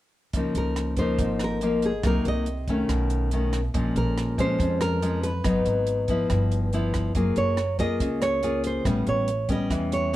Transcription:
0.33 C#2 C#3 F3 A#3 D#4, kick, closed hi-hat
0.55 C#2 A#4, closed hi-hat
0.76 cross-stick, closed hi-hat
0.97 F3 A#3 D#4 C5, kick, closed hi-hat
1.18 G#1 G#2, kick, closed hi-hat
1.39 cross-stick, closed hi-hat
1.44 A#4
1.61 F3 A#3 D#4, closed hi-hat
1.82 G#4, closed hi-hat
2.03 C2 C3 F#3 A#3 D#4 A#4, kick, cross-stick, closed hi-hat
2.25 C2 D#5, closed hi-hat
2.46 closed hi-hat
2.68 D#3 A3 C#4, kick, closed hi-hat
2.89 B1 B2, kick, cross-stick, closed hi-hat
3.10 closed hi-hat
3.31 D#3 A3 C#4, closed hi-hat
3.53 cross-stick, closed hi-hat
3.74 A#1 A#2 F3 G#3 C#4, kick, closed hi-hat
3.96 A#1 A#4, closed hi-hat
4.18 cross-stick, closed hi-hat
4.38 F3 G#3 C#4 C5, kick, closed hi-hat
4.59 F2, kick, closed hi-hat
4.81 A#4, cross-stick, closed hi-hat
5.02 F3 G#3 C#4, closed hi-hat
5.23 B4, closed hi-hat
5.44 G#1 G#2 F#3 B3 D#4, kick, cross-stick, closed hi-hat
5.66 G#1, closed hi-hat
5.87 closed hi-hat
6.08 F3 B3 E4, kick, closed hi-hat
6.30 G1 G2, kick, cross-stick, closed hi-hat
6.52 closed hi-hat
6.73 F3 B3 E4, closed hi-hat
6.94 kick, cross-stick, closed hi-hat
7.15 F#1 F#3 A#3 F4 G#4, kick, closed hi-hat
7.36 F#1 C#5, closed hi-hat
7.57 cross-stick, closed hi-hat
7.79 A#3 F4 G#4 D#5, kick, closed hi-hat
8.00 C#2 C#3, kick, closed hi-hat
8.22 C#5, cross-stick, closed hi-hat
8.43 A#3 F4 G#4, closed hi-hat
8.64 C5, closed hi-hat
8.85 A1 A2 G3 B3 C#4, kick, cross-stick, closed hi-hat
9.07 A1 C#5, closed hi-hat
9.28 closed hi-hat
9.49 G3 B3 C#4 D#5, kick, closed hi-hat
9.70 E2 E3, kick, cross-stick, closed hi-hat
9.92 C#5, closed hi-hat

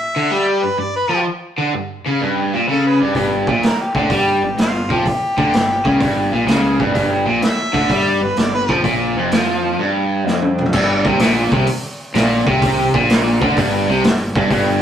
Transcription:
Already playing: E5
0.16 D3
0.31 G3
0.48 D5
0.63 G2 B4
0.78 G2 D5
0.96 B4
1.09 F3
1.58 D3
1.74 G2
2.06 C#3
2.21 G2
2.54 A#2
2.69 C#3 A4
2.87 B4
3.01 G2 D5
3.15 G1 G2, kick, open hi-hat
3.46 A#1 A#2, kick
3.62 A#4, muted fingered electric bass stroke, muted overdriven electric guitar stroke, snare, open hi-hat
3.80 G4
3.95 D2 D3, kick
4.10 G2 G3 G4, kick, open hi-hat
4.43 G1 G2
4.58 G1 G2 F4, snare, open hi-hat
4.90 F2 F3 G4, kick
5.06 kick, open hi-hat
5.37 D2 D3, kick
5.52 G1 G2, snare, open hi-hat
5.85 C#2 C#3, kick
6.00 G1 G2, kick, open hi-hat
6.32 A#1 A#2
6.47 C#2 C#3, snare, open hi-hat
6.79 G1 G2, kick
6.94 G1 G2, kick, open hi-hat
7.26 A#1 A#2
7.41 E5, muted fingered electric bass stroke, muted overdriven electric guitar stroke, snare, open hi-hat
7.73 D2 D3, kick
7.89 G2 G3, kick, open hi-hat
8.08 D5
8.21 G1 G2 B4
8.36 G1 G2 D5, snare, open hi-hat
8.54 B4
8.69 F2 F3, kick
8.84 A#1 A#2, kick, open hi-hat
9.15 F1 F2
9.32 F2 F3, snare, open hi-hat
9.79 G2
10.27 F2, snare
10.42 high tom
10.58 mid tom
10.66 floor tom
10.73 G1 G2, kick, crash
11.05 C2 C3, kick
11.19 A#1 A#2, snare, open hi-hat
11.51 C2 C3, kick
11.67 muted overdriven electric guitar stroke, muted fingered electric bass stroke, open hi-hat
12.15 A#1 A#2, snare, open hi-hat
12.47 C2 C3, kick
12.62 kick, open hi-hat
12.94 A#1 A#2, kick
13.09 snare, open hi-hat
13.41 D2 D3, kick
13.56 G1 G2, kick, open hi-hat
13.88 C2 C3
14.03 G1 G2, snare, open hi-hat
14.35 G1 G2, kick
14.50 G1 G2, kick, open hi-hat

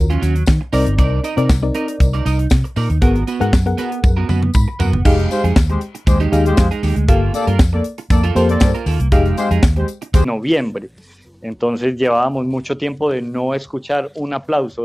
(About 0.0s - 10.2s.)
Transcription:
Already playing: D#2
0.10 F#3 C#4 F4, closed hi-hat
0.22 D#2 F#3 C#4 F#4, closed hi-hat, tambourine
0.35 muted clean electric guitar stroke, closed hi-hat
0.46 D#3, kick, snare, tambourine
0.61 muted clean electric guitar stroke
0.73 C2 C4 D#4 A#4 D5, open hi-hat, tambourine
0.86 G1, muted clean electric guitar stroke, closed hi-hat
0.98 C2 D#4 A#4 D5, kick, closed hi-hat, tambourine
1.24 D#4 A#4 D#5, closed hi-hat, tambourine
1.37 C3 C4 D#4 A#4 D5, closed hi-hat
1.49 C2, kick, snare, tambourine
1.62 C4 D#4 A#4 D5, muted clean electric guitar stroke
1.75 D#4 A#4 D#5, closed hi-hat
1.88 muted clean electric guitar stroke, closed hi-hat
2.00 C2, muted clean electric guitar stroke, kick, closed hi-hat, tambourine
2.13 D#4 A#4 D5, closed hi-hat
2.25 C2 D#4 A#4 D#5, closed hi-hat, tambourine
2.39 muted clean electric guitar stroke, closed hi-hat
2.50 C3, kick, snare, tambourine
2.64 muted clean electric guitar stroke, closed hi-hat
2.76 A#2 D#4 A#4 D5, open hi-hat, tambourine
2.90 D#2, muted clean electric guitar stroke, closed hi-hat
3.01 G#1 B3 F#4 G#4 A#4 F#5, kick, closed hi-hat
3.16 closed hi-hat
3.27 B3 F#4 B4, closed hi-hat, tambourine
3.40 G#2 B3 F#4 G#4 A#4 F#5, closed hi-hat
3.53 F#2, muted clean electric guitar stroke, kick, snare, tambourine
3.66 B3 G#4 A#4 F#5, muted clean electric guitar stroke, closed hi-hat
3.78 B3 F#4 B4, closed hi-hat, tambourine
3.91 muted clean electric guitar stroke, closed hi-hat
4.03 F#2, muted clean electric guitar stroke, kick, high tom, tambourine
4.17 B3 F#4 A#4
4.29 F#2 B3 F#4 B4, mid tom, tambourine
4.42 muted clean electric guitar stroke, mid tom
4.54 G#2 B5, kick, mid tom, tambourine
4.68 muted clean electric guitar stroke
4.79 F#2 B3 F#4 A#4 F#5, floor tom, tambourine
4.93 F#1, muted clean electric guitar stroke, floor tom
5.05 F1 G#3 D#4 G4 G#4 F5, kick, crash, tambourine
5.19 closed hi-hat
5.30 G#3 G4 C5, muted clean electric guitar stroke, closed hi-hat, tambourine
5.44 F2 G#3 D#4 G#4, closed hi-hat
5.56 D#2, kick, snare, tambourine
5.69 G#3 G4 C5, muted clean electric guitar stroke, closed hi-hat
5.81 closed hi-hat
5.95 muted clean electric guitar stroke, closed hi-hat
6.07 D#2 G#3 G4 C5, muted clean electric guitar stroke, kick, closed hi-hat, tambourine
6.20 G#3 D#4 G4, closed hi-hat
6.32 D#2 G#3 D#4 G4 G#4 F5, closed hi-hat, tambourine
6.46 G#3 G4 C5, muted clean electric guitar stroke, closed hi-hat
6.57 F2, muted clean electric guitar stroke, kick, snare, tambourine
6.71 G#3 D#4 G#4, closed hi-hat
6.83 D#2 G#3 D#4 G4, open hi-hat, tambourine
6.96 D2, muted clean electric guitar stroke, closed hi-hat
7.08 G1 A#3 F4 G4 A4 F5, kick, closed hi-hat
7.34 A#3 A4 D5, muted clean electric guitar stroke, closed hi-hat, tambourine
7.47 G2 A#3 F4 A#4, closed hi-hat
7.59 F2, muted clean electric guitar stroke, kick, snare, tambourine
7.73 A#3 A4 D5, muted clean electric guitar stroke
7.84 closed hi-hat
7.98 muted clean electric guitar stroke, closed hi-hat
8.10 F2 A#3 A4 D5, muted clean electric guitar stroke, kick, closed hi-hat, tambourine
8.24 A#3 F4 A4, closed hi-hat
8.35 F2 A#3 F4 G4 A4 C5, closed hi-hat, tambourine
8.49 A#3 A4 D5, muted clean electric guitar stroke, closed hi-hat
8.60 G2, muted clean electric guitar stroke, kick, snare, tambourine
8.75 A#3 F4 A#4, closed hi-hat
8.86 D#2 A#3 F4 A4, open hi-hat, tambourine
9.00 C2, muted clean electric guitar stroke, closed hi-hat
9.12 F1 G#3 D#4 G4 G#4 F5, kick, closed hi-hat, tambourine
9.26 closed hi-hat
9.37 G#3 G4 C5, muted clean electric guitar stroke, closed hi-hat, tambourine
9.51 F2 G#3 D#4 G#4, closed hi-hat
9.63 D#2, muted clean electric guitar stroke, kick, snare, tambourine
9.76 G#3 G4 C5, muted clean electric guitar stroke, closed hi-hat
9.88 closed hi-hat, tambourine
10.02 muted clean electric guitar stroke, closed hi-hat
10.14 D#2 G#3 G4 C5, muted clean electric guitar stroke, kick, closed hi-hat, tambourine

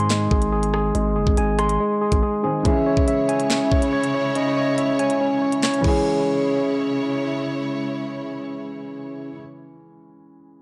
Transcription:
Already playing: G#2 D#3 G#3 C4 G#4 G#5 C6
0.10 G#3, snare, clap, closed hi-hat
0.31 G#1 G#4, kick
0.42 closed hi-hat
0.52 G#4
0.63 closed hi-hat
0.74 G#4, cross-stick
0.95 G#1 G#3, closed hi-hat
1.16 F#1 G#4
1.27 G#1, kick
1.37 G#1 G#5, closed hi-hat
1.59 C6, cross-stick, closed hi-hat
1.69 closed hi-hat
1.80 G#3
2.01 G#4
2.12 G#1, kick, closed hi-hat
2.23 G#4
2.43 D#3 G#3 C4 G#4
2.63 C#3 E3 G#3 C#4 E4 G#4 C#5 E5, kick, closed hi-hat
2.86 C#5
2.97 kick
3.08 E5, closed hi-hat
3.29 G#5, closed hi-hat
3.40 closed hi-hat
3.50 C#4, snare, clap, closed hi-hat
3.72 C#5, kick
3.82 closed hi-hat
3.93 C#5
4.03 closed hi-hat
4.14 C#5
4.35 C#4 D#5, closed hi-hat
4.57 C#5
4.78 E5, closed hi-hat
4.99 C#5 G#5, closed hi-hat
5.10 closed hi-hat
5.21 C#4
5.42 C#5
5.52 closed hi-hat
5.63 C#5, snare, clap
5.74 closed hi-hat
5.78 E3 C#4
5.83 C#3 G#3 C#4 E4 C#5, kick, crash
5.88 G#4

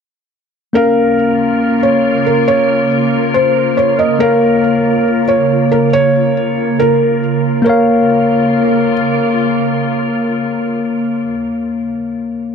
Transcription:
0.73 C#3 A#3 C#4 F4 A#4 F5
1.83 C#5
2.26 A#4
2.48 C#5
3.34 C5
3.77 C#5
3.99 D#5
4.19 C#3 A#3 A#4 C#5 F5
5.28 C#5
5.71 A#4
5.93 C#5
6.79 A#4
7.62 C#3 A#3 F4 A#4
7.67 C#5 F5

